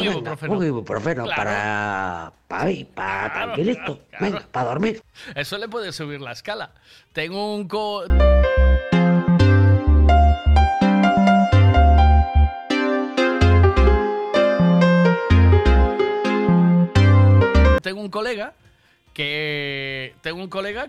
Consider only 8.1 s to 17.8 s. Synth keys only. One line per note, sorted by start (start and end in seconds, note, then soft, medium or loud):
8.92 9.25 C4 medium
8.92 9.25 F4 medium
8.92 9.25 G#4 medium
8.92 9.25 C5 medium
9.39 10.15 C4 medium
9.39 10.15 D4 medium
9.39 10.15 G4 medium
9.39 10.15 C5 loud
10.81 11.14 C4 medium
10.81 11.14 D4 medium
10.81 11.14 G4 medium
10.81 11.14 C5 medium
11.52 11.96 C4 medium
11.52 11.96 D4 medium
11.52 11.96 G4 medium
11.52 11.96 C5 medium
12.70 13.03 C4 medium
12.70 13.03 D4 medium
12.70 13.03 G4 medium
12.70 13.03 D5 loud
13.17 13.36 C4 loud
13.17 13.36 F4 medium
13.17 13.36 G#4 medium
13.17 13.36 C5 loud
13.41 13.57 G#3 medium
13.41 13.57 C4 medium
13.41 13.58 F4 medium
13.41 13.58 G#4 medium
13.41 13.58 C5 loud
13.76 14.04 G#3 medium
13.76 14.04 C4 medium
13.76 14.04 F4 medium
13.76 14.04 G#4 medium
13.76 14.04 C5 medium
14.35 14.80 G#3 medium
14.35 14.80 C4 medium
14.35 14.80 F4 medium
14.35 14.80 G#4 medium
14.35 14.80 C5 medium
15.30 15.46 G#3 medium
15.30 15.47 C4 medium
15.30 15.47 F4 medium
15.30 15.47 G#4 medium
15.30 15.47 A#4 medium
15.65 15.93 G#3 medium
15.65 15.93 C4 medium
15.65 15.93 F4 medium
15.65 15.93 G#4 medium
15.65 15.93 C5 medium
16.24 16.68 G#3 medium
16.24 16.69 C4 medium
16.24 16.69 F4 medium
16.24 16.69 G#4 medium
16.24 16.69 C5 medium
16.95 17.42 G3 medium
16.95 17.43 C4 medium
16.95 17.43 D4 medium
16.95 17.43 G4 medium
16.95 17.43 C5 loud
17.54 17.78 G3 medium
17.54 17.78 C4 medium
17.54 17.78 D4 medium
17.54 17.78 G4 medium
17.54 17.78 D5 medium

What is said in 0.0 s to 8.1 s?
venga, ibuprofeno. Un ibuprofeno Claro. para, para, para Claro, tranquilito, claro. venga, para dormir. Eso le puede subir la escala. Tengo un, co-